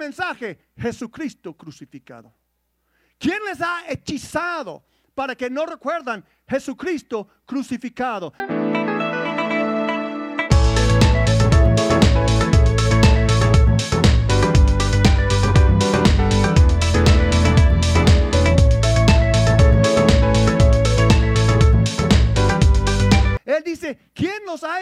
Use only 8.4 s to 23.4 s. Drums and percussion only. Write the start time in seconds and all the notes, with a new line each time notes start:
10.52 kick, closed hi-hat, crash
10.64 closed hi-hat
10.76 open hi-hat
10.90 closed hi-hat
11.01 kick, snare, closed hi-hat
11.27 open hi-hat
11.40 closed hi-hat, low conga
11.52 kick, closed hi-hat
11.65 high conga
11.77 open hi-hat
11.90 closed hi-hat, high conga, low conga
12.02 kick, snare, closed hi-hat
12.28 open hi-hat
12.41 closed hi-hat, high conga
12.53 kick, closed hi-hat
12.66 closed hi-hat
12.78 open hi-hat
12.91 closed hi-hat
13.03 kick, snare, closed hi-hat
13.29 open hi-hat
13.41 closed hi-hat, low conga
13.54 kick, closed hi-hat
13.67 high conga
13.79 open hi-hat
13.92 closed hi-hat, high conga, low conga
14.04 kick, snare, closed hi-hat
14.30 open hi-hat
14.43 closed hi-hat, high conga
14.55 kick, closed hi-hat
14.68 closed hi-hat
14.80 open hi-hat
14.93 closed hi-hat
15.05 kick, snare, closed hi-hat
15.30 open hi-hat
15.43 closed hi-hat, low conga
15.56 kick, closed hi-hat
15.69 high conga
15.81 open hi-hat
15.93 closed hi-hat, high conga, low conga
16.05 kick, snare, closed hi-hat
16.31 open hi-hat
16.44 closed hi-hat, high conga
16.56 kick, closed hi-hat
16.69 closed hi-hat
16.82 open hi-hat
16.94 closed hi-hat
17.06 kick, snare, closed hi-hat
17.32 open hi-hat
17.45 closed hi-hat, low conga
17.57 kick, closed hi-hat
17.70 high conga
17.83 open hi-hat
17.95 closed hi-hat, high conga, low conga
18.07 kick, snare, closed hi-hat
18.33 open hi-hat
18.45 closed hi-hat, high conga
18.58 kick, closed hi-hat
18.71 closed hi-hat
18.83 open hi-hat
18.96 closed hi-hat
19.08 kick, snare, closed hi-hat
19.34 open hi-hat
19.47 closed hi-hat, low conga
19.59 kick, closed hi-hat
19.73 high conga
19.84 open hi-hat
19.97 closed hi-hat, high conga, low conga
20.09 kick, snare, closed hi-hat
20.35 open hi-hat
20.47 closed hi-hat, high conga
20.60 kick, closed hi-hat
20.73 closed hi-hat
20.85 open hi-hat
20.98 closed hi-hat
21.10 kick, snare, closed hi-hat
21.36 open hi-hat
21.48 closed hi-hat, low conga
21.61 kick, closed hi-hat
21.73 high conga
21.86 open hi-hat
21.99 closed hi-hat, high conga, low conga
22.11 kick, snare, closed hi-hat
22.36 open hi-hat
22.49 closed hi-hat, high conga
22.62 kick, closed hi-hat
22.75 closed hi-hat
22.87 open hi-hat
23.00 closed hi-hat
23.11 kick, snare, closed hi-hat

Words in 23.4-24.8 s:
Él dice, ¿quién nos ha